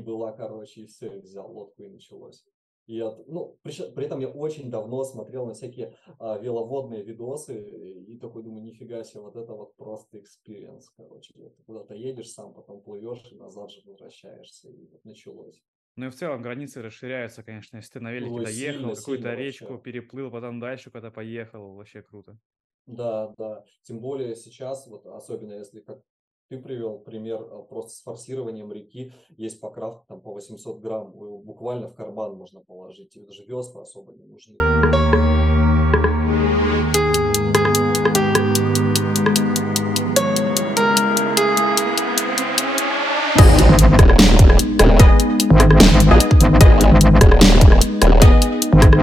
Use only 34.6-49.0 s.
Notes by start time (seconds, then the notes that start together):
Already playing: D#2 D#3 A#3 G4 A#4
34.83 cross-stick
34.93 C#5
35.13 cross-stick
35.94 cross-stick
36.04 cross-stick
36.14 swell
36.94 G#2 D#3 G#3 B3 G#4, closed hi-hat, riser
37.14 closed hi-hat
37.34 closed hi-hat
37.55 G#4, cross-stick, closed hi-hat
37.65 cross-stick
37.75 closed hi-hat
37.95 closed hi-hat
38.05 cross-stick
38.15 G4, closed hi-hat
38.35 cross-stick, closed hi-hat
38.55 closed hi-hat
38.75 closed hi-hat
38.96 closed hi-hat
39.16 closed hi-hat
39.26 cross-stick
39.36 closed hi-hat
39.56 closed hi-hat
39.76 closed hi-hat
39.96 closed hi-hat
40.16 C#2 C#3 E4 C#5, closed hi-hat
40.36 closed hi-hat
40.57 closed hi-hat
40.77 A#4, closed hi-hat
40.97 closed hi-hat
41.17 closed hi-hat
41.37 G#4, closed hi-hat
41.57 closed hi-hat
41.77 closed hi-hat
41.98 closed hi-hat
42.18 closed hi-hat
42.38 closed hi-hat
42.58 closed hi-hat
42.78 closed hi-hat
43.38 G#1 G#3 B3 D#4 G#4 D#5, kick, closed hi-hat, crash, impact
43.59 closed hi-hat
43.69 G#1
43.79 closed hi-hat
43.99 D#1, kick, cross-stick, closed hi-hat
44.09 cross-stick
44.19 snare, closed hi-hat
44.39 kick, closed hi-hat
44.50 cross-stick
44.59 closed hi-hat
44.79 D#1, cross-stick, closed hi-hat
45.00 B3 G#4 D#5, kick, closed hi-hat
45.20 closed hi-hat
45.40 closed hi-hat
45.50 G#1
45.60 cross-stick, closed hi-hat
45.71 cross-stick
45.80 D#1, snare, closed hi-hat
45.91 G#1
46.00 closed hi-hat
46.11 A#1 B3 G#4 D#5
46.20 closed hi-hat
46.31 kick
46.40 G#1, closed hi-hat
46.61 G#1 B3 G#4 D#5, kick, closed hi-hat
46.81 closed hi-hat
46.91 G#1
47.01 closed hi-hat
47.21 D#1, kick, cross-stick, closed hi-hat
47.32 cross-stick
47.41 snare, closed hi-hat
47.61 kick, closed hi-hat
47.72 cross-stick
47.81 closed hi-hat
48.02 D#1, cross-stick, closed hi-hat
48.22 B3 G#4 D#5, kick, closed hi-hat
48.42 closed hi-hat
48.62 closed hi-hat
48.73 G#1
48.82 kick, cross-stick, closed hi-hat
48.93 cross-stick